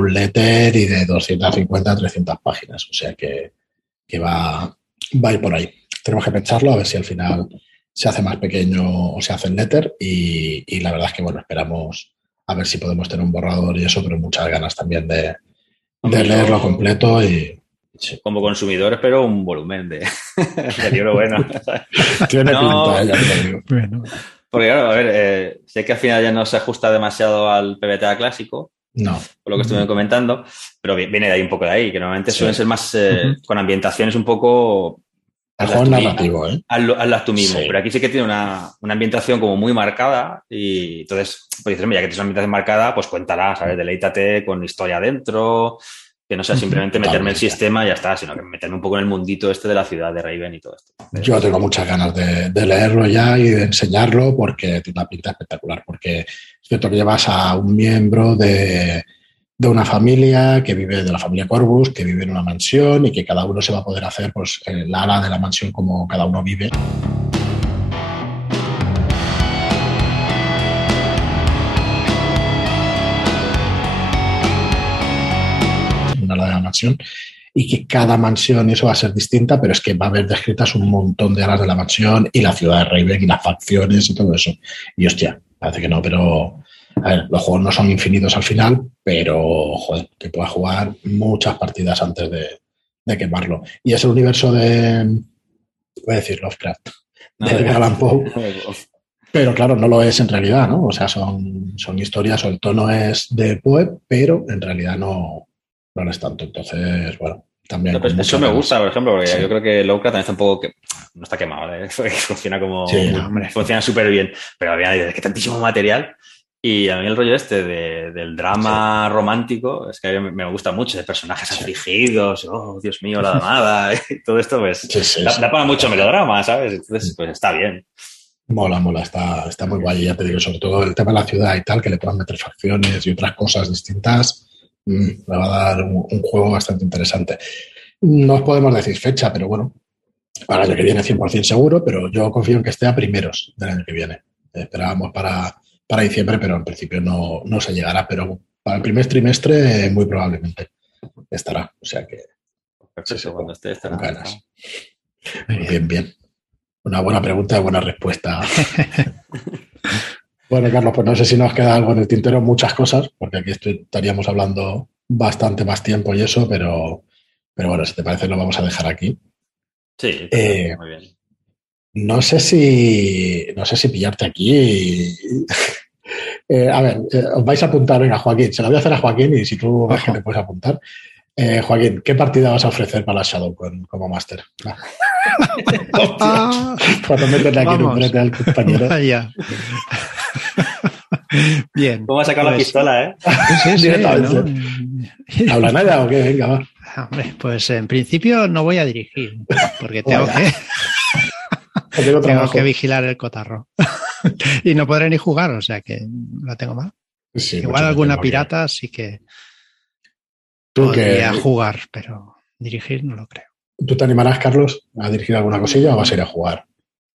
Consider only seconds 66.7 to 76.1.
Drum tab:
CC |----------------|x-x-x-x-x-x-x-x-|x-x-x-x-x-x-x-x-|x-x-x-x-x-x-x-x-|
HH |o---o-----------|----------------|----------------|----------------|
SD |----o-------o---|----o-------o---|----o-------o---|----o-------o--o|
T1 |-------------o--|----------------|----------------|----------------|
T2 |--------------o-|----------------|----------------|----------------|
FT |---------------o|----------------|----------------|----------------|
BD |o-----o---------|o-o---o-------o-|o-o---o-------o-|--o---o-------o-|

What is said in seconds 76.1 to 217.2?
en una ala de la mansión y que cada mansión, y eso va a ser distinta, pero es que va a haber descritas un montón de alas de la mansión y la ciudad de Raven y las facciones y todo eso. Y hostia, Parece que no, pero a ver, los juegos no son infinitos al final, pero joder, que pueda jugar muchas partidas antes de, quemarlo. Y es el universo de, voy a decir Lovecraft, de Edgar Allan Poe. Pero claro, no lo es en realidad, ¿no? O sea, son, son historias o el tono es de Poe, pero en realidad no, no lo es tanto. Entonces, bueno, también. eso me gusta, por ejemplo, porque yo creo que Lovecraft también está un poco que no está quemado, ¿eh? funciona como funciona súper bien, pero había que tantísimo material. Y a mí el rollo este del drama romántico es que me, gusta mucho, de personajes afligidos, oh, Dios mío, la damada, y todo esto, pues da, para mucho melodrama, ¿sabes? Entonces, pues está bien. Mola, mola, está, está muy guay. Ya te digo, sobre todo el tema de la ciudad y tal, que le puedan meter facciones y otras cosas distintas, me va a dar un, juego bastante interesante. No os podemos decir fecha, pero bueno, para el año que viene 100% seguro, pero yo confío en que esté a primeros del año que viene. Esperábamos para, para diciembre, pero en principio no, no se llegará, pero para el primer trimestre muy probablemente estará. O sea que... Perfecto, cuando esté estará. Ganas. Bien, bien. Una buena pregunta y buena respuesta. bueno, Carlos, pues no sé si nos queda algo en el tintero, muchas cosas, porque aquí estaríamos hablando bastante más tiempo y eso, pero, pero bueno, si te parece lo vamos a dejar aquí. Sí, eh, muy bien. No sé si. No sé si pillarte aquí. Eh, a ver, eh, os vais a apuntar, venga, Joaquín, se lo voy a hacer a Joaquín y si tú ves que te puedes apuntar. Joaquín, ¿qué partida vas a ofrecer para la Shadow como máster? Cuando metes aquí un brete al compañero. Bien. ¿Cómo has sacado la pues- pistola, eh? Sí, sí, ¿Habla nada o qué? Venga, va. Hombre, pues en principio no voy a dirigir, porque tengo que, tengo que vigilar el cotarro. y no podré ni jugar, o sea que lo tengo mal. Igual alguna pirata sí que podría jugar, pero dirigir no lo creo. ¿Tú te animarás, Carlos, a dirigir alguna cosilla o vas a ir a jugar?